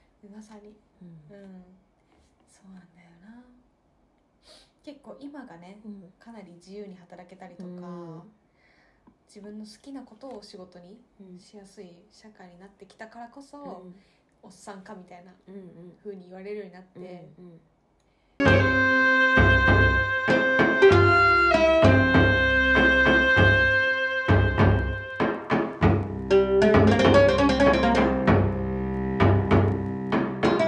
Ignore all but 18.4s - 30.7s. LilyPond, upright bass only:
\new Staff \with { instrumentName = "Upright bass" } { \clef bass \time 4/4 \tempo 4 = 98 c,8 r4 c,8 c,8 r4. | c,4. bes,,8 c,2 | c,8 r4 c,8 c,8 r4. | c,4. c,8 c,2 |
c,4. c,8 c,8 r4. | }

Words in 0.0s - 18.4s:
う、まさに。うん。うん。そうなんだよな。結構今がねうん。かなり自由に働けたりとか、うん。自分の好きなことを仕事にうん。しやすい社会になってきたからこそ、うん。おっさんかみたいなうんうに言われるようになって、うん